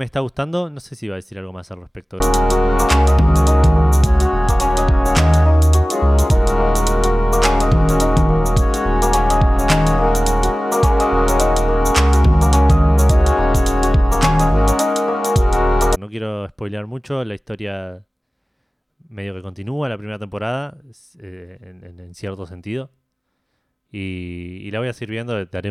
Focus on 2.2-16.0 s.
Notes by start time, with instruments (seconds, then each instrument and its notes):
Already playing: sub bass D#1, harmonium G#3 C#4 F#4 A#4, santur A#3 C#4 D#4 F#4 C#5 D#5
2.22 closed hi-hat, cabasa
2.34 closed hi-hat, cabasa
2.50 santur F#4, closed hi-hat, cabasa
2.79 santur A#3, cabasa
2.90 sub bass C#2, santur C#4, clap, closed hi-hat, cabasa
3.07 santur D#5, closed hi-hat, cabasa
3.17 harmonium G#3 C#4 F#4 A#4, kick, low conga
3.36 santur C#5, closed hi-hat, cabasa
3.47 santur D#4, closed hi-hat, cabasa
3.64 kick, closed hi-hat, low conga, cabasa
3.76 santur A#3
3.93 cabasa
4.02 harmonium G#3 C#4 F#4, kick, closed hi-hat, cabasa
4.06 harmonium C#5
4.20 santur F#4, closed hi-hat, cabasa
4.32 sub bass D#1
4.49 santur A#3, kick, closed hi-hat, cabasa
4.60 santur C#4, closed hi-hat, cabasa
4.77 santur D#5, closed hi-hat, cabasa
4.88 kick
5.06 santur C#5, cabasa
5.17 sub bass D#2, santur D#4, clap, closed hi-hat, low conga, cabasa
5.34 closed hi-hat, cabasa
5.46 santur D#4
5.62 closed hi-hat, cabasa
5.73 santur F#4, closed hi-hat, cabasa
5.89 harmonium F#3 G#3 C#4 G#4, santur F4, closed hi-hat, cabasa
6.02 sub bass C#2
6.19 santur F4, closed hi-hat, cabasa
6.28 sub bass D#1, harmonium G#3 C#4 F#4, santur D#4, kick, closed hi-hat, cabasa
6.32 harmonium A#4
6.47 closed hi-hat, cabasa
6.59 santur A#3
6.75 closed hi-hat, cabasa
6.87 closed hi-hat, cabasa
7.04 santur F#4, closed hi-hat, cabasa
7.33 santur A#3, cabasa
7.43 santur C#4, clap, closed hi-hat, cabasa
7.60 santur D#5, closed hi-hat, cabasa
7.70 harmonium G#3 C#4 F#4 A#4, kick, low conga
7.89 santur C#5, closed hi-hat, cabasa
8.00 santur D#4, closed hi-hat, cabasa
8.17 kick, closed hi-hat, low conga, cabasa
8.29 santur A#3
8.46 cabasa
8.55 harmonium G#3 C#4 F#4, kick, closed hi-hat, cabasa
8.59 harmonium C#5
8.74 santur F#4, closed hi-hat, cabasa
8.85 sub bass D#1
9.02 santur A#3, closed hi-hat, cabasa
9.13 santur C#4, closed hi-hat, cabasa
9.30 santur D#5, closed hi-hat, cabasa
9.41 kick
9.59 santur C#5, cabasa
9.70 santur D#4, clap, closed hi-hat, low conga, cabasa
9.87 closed hi-hat, cabasa
9.96 harmonium G#3 C#4 F#4, santur A#3
10.01 harmonium A#4
10.15 closed hi-hat, cabasa
10.26 closed hi-hat, cabasa
10.43 santur F#4, closed hi-hat, cabasa
10.72 santur A#3, cabasa
10.81 harmonium G#3 C#4 F#4 A#4, santur C#4, kick, closed hi-hat, cabasa
11.00 santur D#5, closed hi-hat, cabasa
11.11 sub bass D#1
11.28 santur C#5, closed hi-hat, cabasa
11.40 santur D#4, closed hi-hat, cabasa
11.56 closed hi-hat, cabasa
11.68 santur A#3
11.86 cabasa
11.96 sub bass C#2, clap, closed hi-hat, cabasa
12.13 santur F#4, closed hi-hat, cabasa
12.23 harmonium G#3 C#4 F#4, kick, low conga
12.27 harmonium A#4
12.41 santur A#3, closed hi-hat, cabasa
12.53 santur C#4, closed hi-hat, cabasa
12.70 santur D#5, kick, closed hi-hat, low conga, cabasa
12.98 santur C#5, cabasa
13.08 harmonium G#3 C#4 F#4 C#5, santur D#4, kick, closed hi-hat, cabasa
13.26 closed hi-hat, cabasa
13.38 sub bass D#1, santur A#3
13.55 kick, closed hi-hat, cabasa
13.66 closed hi-hat, cabasa
13.83 santur F#4, closed hi-hat, cabasa
13.94 kick
14.11 santur A#3, cabasa
14.23 santur C#4, clap, closed hi-hat, low conga, cabasa
14.39 santur D#5, closed hi-hat, cabasa
14.49 sub bass G#1, harmonium G#3 C#4 F#4 A#4
14.68 santur C#5, closed hi-hat, cabasa
14.79 santur D#4, closed hi-hat, cabasa
14.96 closed hi-hat, cabasa
15.08 santur A#3
15.25 closed hi-hat, cabasa
15.34 sub bass D#1, harmonium G#3 C#4 F#4, kick, closed hi-hat, cabasa
15.38 harmonium A#4
15.53 santur F#4, closed hi-hat, cabasa
15.81 santur A#3, closed hi-hat, cabasa
15.93 santur D#4, closed hi-hat, cabasa